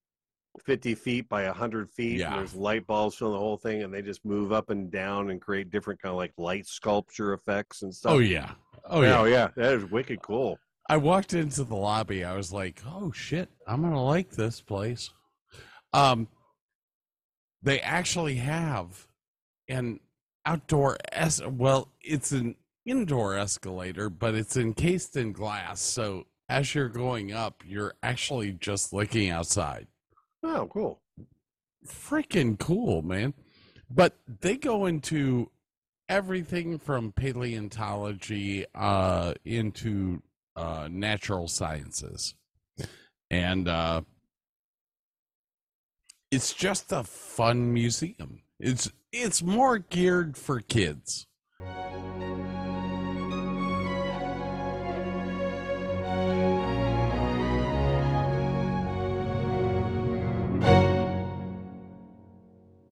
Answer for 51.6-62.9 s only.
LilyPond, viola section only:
\new Staff \with { instrumentName = "Viola section" } { \time 4/4 \key fis \major \tempo 4 = 108 << { fis'1 | eis'1 | fis'4 fis'8 eis'8 dis'4 eis'4 | fis'4 fis'2~ fis'8 r8 |
fis'8 r2. r8 | } \\ { cis'1~ | cis'1 | cis'4 cis'4 b4 b4 | ais4 ais2~ ais8 r8 |
ais8 r2. r8 | } >> }